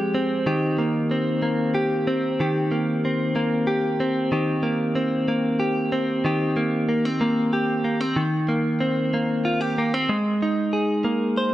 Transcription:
0.00 0.46 F3 medium
0.00 0.53 G#3 medium
0.00 0.14 C4 soft
0.00 0.47 G4 medium
0.15 0.81 C4 medium
0.46 2.40 D#3 medium
0.46 1.74 G4 medium
0.78 1.42 A#3 medium
1.11 2.07 C4 soft
1.42 2.71 A#3 medium
1.75 2.40 G4 medium
2.07 3.04 C4 medium
2.40 4.31 D#3 medium
2.40 3.67 G4 medium
2.71 3.35 A#3 medium
3.05 4.00 C4 soft
3.36 4.63 A#3 medium
3.67 4.32 G4 medium
4.00 4.95 C4 medium
4.32 6.24 D#3 medium
4.32 5.59 G4 soft
4.63 5.28 A#3 medium
4.95 5.92 C4 medium
5.28 6.56 A#3 medium
5.60 6.25 G4 medium
5.92 6.88 C4 medium
6.25 8.16 D#3 medium
6.25 7.53 G4 medium
6.56 6.89 A#3 medium
6.89 7.05 A#3 medium
7.05 7.84 C4 soft
7.21 7.84 A#3 medium
7.53 8.24 G4 medium
7.84 8.01 A#3 medium
8.01 8.24 C4 medium
8.16 10.09 D#3 medium
8.49 9.13 A#3 medium
8.80 9.78 C4 medium
9.14 9.78 A#3 medium
9.45 9.61 F4 medium
9.61 10.16 G4 medium
9.78 9.94 A#3 medium
9.94 10.17 C4 soft
10.09 11.53 G#3 medium
10.42 11.53 D#4 medium
10.73 11.53 G#4 medium
11.04 11.53 A#3 medium
11.38 11.53 C5 medium

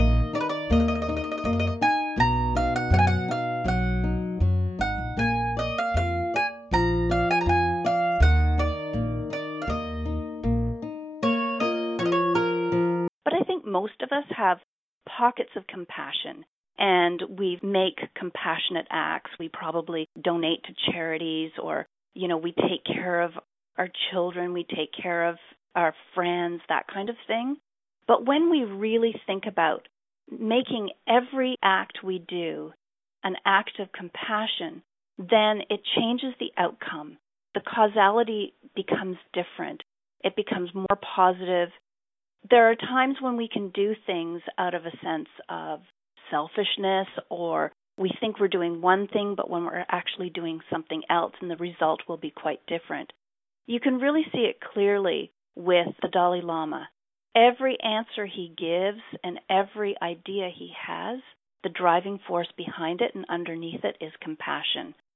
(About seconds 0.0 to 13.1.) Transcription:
0.00 0.20 A#1 medium
0.00 0.66 D#3 medium
0.00 0.32 A#3 soft
0.00 0.31 D#5 medium
0.33 0.69 D#4 medium
0.33 0.40 D5 medium
0.41 0.47 B4 medium
0.49 0.70 D5 medium
0.70 1.18 D#2 medium
0.70 1.44 A#3 medium
0.70 0.78 D#5 medium
0.80 0.85 D#5 medium
0.88 0.93 D#5 medium
0.95 1.01 D#5 soft
1.02 1.07 D#5 medium
1.08 1.43 D#4 medium
1.08 1.15 D#5 soft
1.17 1.22 D#5 medium
1.24 1.29 D#5 soft
1.31 1.36 D#5 medium
1.38 1.43 D#5 medium
1.44 1.68 F#2 loud
1.44 1.80 A#3 medium
1.44 1.51 D#5 medium
1.53 1.58 D#5 medium
1.60 1.65 D#5 medium
1.67 1.73 D#5 medium
1.81 2.16 D#4 medium
1.81 2.19 G#5 medium
2.16 2.64 B1 medium
2.16 3.61 B2 medium
2.16 2.53 A#5 loud
2.55 2.90 D#4 medium
2.55 2.74 F5 medium
2.76 2.93 F#5 medium
2.90 3.15 F#2 medium
2.90 3.27 F#3 medium
2.90 2.98 F#5 medium
2.99 3.05 G#5 medium
3.07 3.30 F#5 medium
3.28 3.64 D#4 medium
3.28 3.68 F5 medium
3.64 4.14 B1 medium
3.64 4.40 F#3 medium
3.64 4.80 F#5 medium
4.04 4.40 D#4 medium
4.40 4.65 F#2 medium
4.40 4.78 F#3 medium
4.79 4.96 G#1 medium
4.79 5.16 D#4 soft
4.79 5.19 F#5 medium
4.98 5.15 A#1 medium
5.17 5.67 A#1 medium
5.17 6.68 A#3 medium
5.17 5.54 G#5 medium
5.57 5.94 D5 medium
5.57 5.77 D#5 medium
5.78 5.96 F5 medium
5.94 6.20 F2 medium
5.94 6.33 F4 medium
5.94 6.35 F5 medium
6.34 6.71 D5 medium
6.34 6.46 G#5 medium
6.71 7.20 A#1 medium
6.71 8.17 F3 medium
6.71 7.11 A#5 medium
7.10 7.46 D5 medium
7.10 7.30 F5 medium
7.31 7.40 G#5 medium
7.41 7.47 A#5 medium
7.46 7.70 F2 medium
7.46 7.83 F4 medium
7.46 7.86 G#5 medium
7.85 8.20 D5 medium
7.85 8.22 F5 medium
8.20 8.68 D#2 medium
8.20 9.64 D#3 medium
8.20 8.59 F#5 medium
8.58 8.93 D#4 medium
8.58 9.32 D5 medium
8.93 9.18 A#1 medium
8.93 9.30 A#3 medium
9.30 9.67 D#4 medium
9.30 9.60 D5 medium
9.62 9.68 F5 medium
9.67 10.17 D#2 medium
9.67 10.43 A#3 medium
9.67 10.79 D#5 medium
10.06 10.43 D#4 medium
10.44 10.69 A#1 medium
10.44 10.81 A#3 medium
10.82 11.20 D#4 medium
11.23 11.96 A#3 medium
11.23 11.60 C#5 medium
11.60 12.20 F4 soft
11.60 12.20 A#4 soft
11.60 12.20 C#5 medium
11.60 11.98 D#5 medium
11.99 12.70 F3 medium
11.99 12.02 C#5 medium
12.06 12.12 D#5 medium
12.12 12.33 C#5 medium
12.34 12.93 F4 soft
12.34 12.94 A#4 soft
12.34 13.08 A#4 medium
12.34 12.94 C#5 medium
12.72 13.08 F3 medium

